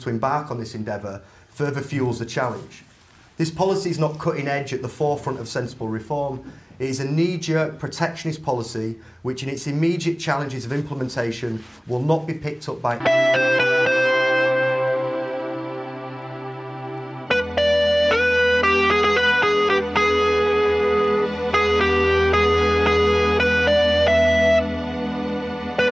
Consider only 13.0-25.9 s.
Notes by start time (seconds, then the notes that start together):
Already playing: C3 D4 E4 G4
13.07 E5
13.34 C5
13.60 B4
13.86 C5
17.30 E2 G#3 B3 D4 B4 F#5
17.58 D5
18.11 B4
18.63 G4
18.90 G#4
19.04 G#4
19.16 B4
19.43 G#4
19.70 G4
19.96 G#4
21.54 G#4
21.81 G4
22.34 G#4
22.87 G#4
23.40 B4
23.67 D5
24.08 E5
25.79 B4 D5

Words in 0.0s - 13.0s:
to embark on this endeavour further fuels the challenge. This policy is not cutting edge at the forefront of sensible reform. It is a knee jerk protectionist policy which, in its immediate challenges of implementation, will not be picked up by